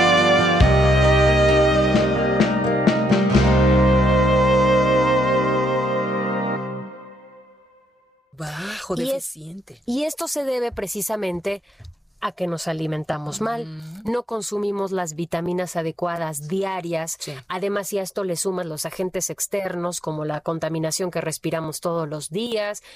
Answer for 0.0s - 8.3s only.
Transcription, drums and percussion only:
0.17 closed hi-hat
0.60 kick, closed hi-hat
1.04 closed hi-hat
1.49 closed hi-hat
1.94 snare
2.40 snare
2.87 snare
3.11 snare
3.34 snare, crash

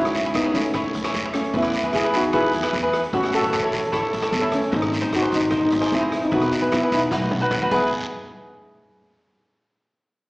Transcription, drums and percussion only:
0.05 cross-stick
0.15 closed hi-hat, short guiro
0.25 closed hi-hat
0.34 kick, cross-stick, closed hi-hat, short guiro
0.55 closed hi-hat, short guiro
0.65 closed hi-hat
0.74 kick, cross-stick, long guiro
0.94 closed hi-hat
1.04 cross-stick, closed hi-hat
1.14 kick, closed hi-hat, short guiro
1.34 cross-stick, closed hi-hat
1.44 closed hi-hat
1.53 kick, closed hi-hat, long guiro
1.63 cross-stick
1.73 closed hi-hat, short guiro
1.83 closed hi-hat
1.93 kick, cross-stick, closed hi-hat, short guiro
2.14 closed hi-hat, short guiro
2.23 closed hi-hat
2.33 kick, cross-stick, closed hi-hat, long guiro
2.53 closed hi-hat
2.63 cross-stick, closed hi-hat
2.73 kick, closed hi-hat, short guiro
2.93 cross-stick, closed hi-hat
3.04 closed hi-hat
3.13 kick, closed hi-hat, long guiro
3.24 cross-stick
3.33 closed hi-hat, short guiro
3.43 closed hi-hat
3.53 kick, cross-stick, closed hi-hat, short guiro
3.72 closed hi-hat, short guiro
3.83 closed hi-hat
3.93 kick, cross-stick, closed hi-hat, long guiro
4.13 closed hi-hat
4.23 cross-stick, closed hi-hat
4.33 kick, closed hi-hat, short guiro
4.52 cross-stick, closed hi-hat
4.62 closed hi-hat
4.72 kick, closed hi-hat, long guiro
4.82 cross-stick
4.93 closed hi-hat, short guiro
5.02 closed hi-hat
5.12 kick, cross-stick, closed hi-hat, short guiro
5.32 closed hi-hat, short guiro
5.42 closed hi-hat
5.51 kick, cross-stick, closed hi-hat, long guiro
5.71 closed hi-hat
5.82 cross-stick, closed hi-hat
5.92 kick, closed hi-hat, short guiro
6.12 cross-stick, closed hi-hat
6.22 closed hi-hat
6.31 kick, closed hi-hat, long guiro
6.42 cross-stick
6.52 closed hi-hat, short guiro
6.63 closed hi-hat
6.72 kick, cross-stick, closed hi-hat, short guiro
6.92 closed hi-hat, short guiro
7.02 closed hi-hat
7.11 kick, snare, long guiro
7.31 high tom
7.51 kick, mid tom, short guiro
7.71 kick, crash, long guiro

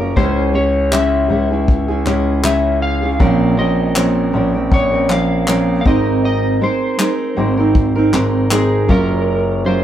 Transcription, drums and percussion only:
0.17 kick
0.93 clap
1.68 kick
2.06 clap
2.44 clap
3.20 kick
3.96 clap
4.72 kick
5.10 clap
5.48 clap
5.86 kick
6.99 clap
7.75 kick
8.14 clap
8.51 clap
8.89 kick

